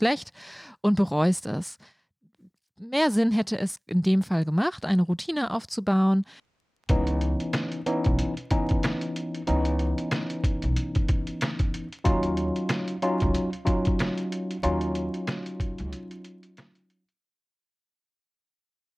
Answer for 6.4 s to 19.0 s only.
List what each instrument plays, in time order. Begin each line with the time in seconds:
6.89 upright bass C#2, tine electric piano E3 B3 C#4 D#4, kick, closed hi-hat
7.07 closed hi-hat
7.21 closed hi-hat
7.40 closed hi-hat
7.53 snare, closed hi-hat
7.72 closed hi-hat
7.86 tine electric piano E3 B3 C#4 D#4, closed hi-hat
8.04 upright bass B1, kick, closed hi-hat
8.19 closed hi-hat
8.37 closed hi-hat
8.50 tine electric piano E3 B3 C#4 D#4, kick, closed hi-hat
8.69 kick, closed hi-hat
8.83 snare, closed hi-hat
9.01 closed hi-hat
9.16 closed hi-hat
9.34 closed hi-hat
9.47 upright bass C#2, tine electric piano E3 B3 C#4 D#4, closed hi-hat
9.65 closed hi-hat
9.79 closed hi-hat
9.98 closed hi-hat
10.11 snare, closed hi-hat
10.30 closed hi-hat
10.44 kick, closed hi-hat
10.62 upright bass B1, closed hi-hat
10.77 closed hi-hat
10.95 kick, closed hi-hat
11.08 kick, closed hi-hat
11.27 closed hi-hat
11.41 snare, closed hi-hat
11.59 kick, closed hi-hat
11.74 closed hi-hat
11.93 closed hi-hat
12.04 upright bass D#2, tine electric piano F#3 C#4 D#4 F4, kick, closed hi-hat
12.23 closed hi-hat
12.37 closed hi-hat
12.56 closed hi-hat
12.69 snare, closed hi-hat
12.88 closed hi-hat
13.02 tine electric piano F#3 C#4 D#4 F4, closed hi-hat
13.20 upright bass C#2, kick, closed hi-hat
13.35 closed hi-hat
13.53 closed hi-hat
13.65 tine electric piano F#3 C#4 D#4 F4, kick, closed hi-hat
13.85 kick, closed hi-hat
13.99 snare, closed hi-hat
14.17 closed hi-hat
14.32 closed hi-hat
14.51 closed hi-hat
14.63 upright bass D#2, tine electric piano F#3 C#4 D#4 F4, closed hi-hat
14.81 closed hi-hat
14.95 closed hi-hat
15.14 closed hi-hat
15.27 snare, closed hi-hat
15.46 closed hi-hat
15.60 kick, closed hi-hat
15.78 upright bass C#2, closed hi-hat
15.93 closed hi-hat
16.11 closed hi-hat
16.25 closed hi-hat
16.43 closed hi-hat
16.57 snare, closed hi-hat
16.75 closed hi-hat
16.90 closed hi-hat
17.09 closed hi-hat